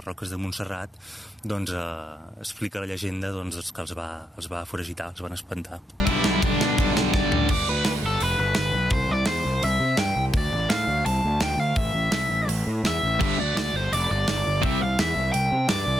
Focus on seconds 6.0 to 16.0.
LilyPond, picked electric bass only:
\new Staff \with { instrumentName = "Picked electric bass" } { \clef bass \time 4/4 \key g \mixolydian \tempo 4 = 168 b,,8 b,,8 b,,8 b,8 b,,8 b,,8 b,,8 a,,8 | g,,8 d,8 d,8 g,,8 f,,8 g,,8 g,,8 b,,8 | c,8 c,8 e,8 c,8 c,8 c8 g,8 c,8 | d,8 a,,8 a,8 d,8 c,8 d,8 d,8 d,8 |
a,,8 a,,8 c,8 a,,8 a,,8 a,8 e,8 a,,8 | g,,8 d,8 d,8 g,,8 f,,8 g,,8 g,,8 g,,8 | c,8 c,8 e,8 c,8 c,8 c8 g,8 c,8 | }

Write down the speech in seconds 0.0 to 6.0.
roques de Montserrat, doncs, eh, explica la llegenda doncs, que els va, els va foragitar, els van espantar.